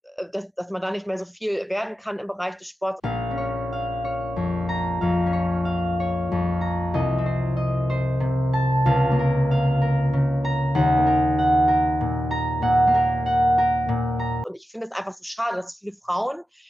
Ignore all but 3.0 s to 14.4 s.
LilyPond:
<<
  \new Staff \with { instrumentName = "Harp" } { \time 4/4 \key bes \minor \tempo 4 = 63 << { r4 \tuplet 3/2 { r4 bes''8~ } bes''2 | r4 \tuplet 3/2 { r4 a''8 } r4 \tuplet 3/2 { r4 bes''8~ } | bes''4~ \tuplet 3/2 { bes''4 bes''8~ } bes''2 | } \\ { \tuplet 3/2 { f''8 des''8 f''8 des''8 f,4 f''8 des''8 f''8 des''8 f,8 bes''8 } | \tuplet 3/2 { ees''8 c''8 ees''8 c''8 c4 f''8 bes'8 f''8 bes'8 des4 } | \tuplet 3/2 { ges''8 bes'8 ges''8 bes'8 bes,4 ges''8 bes'8 ges''8 bes'8 bes,8 bes''8 } | } >> }
  \new Staff \with { instrumentName = "Harp" } { \clef bass \time 4/4 \key bes \minor bes,,16 des'4.~ des'16 f,16 des'4.~ des'16 | c,16 c'4.~ c'16 des,16 bes4.~ bes16 | ees,16 bes4.~ bes16 bes,16 bes4.~ bes16 | }
>>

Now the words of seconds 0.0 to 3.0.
dass, dass man da nicht mehr so viel werden kann im Bereich des Sports.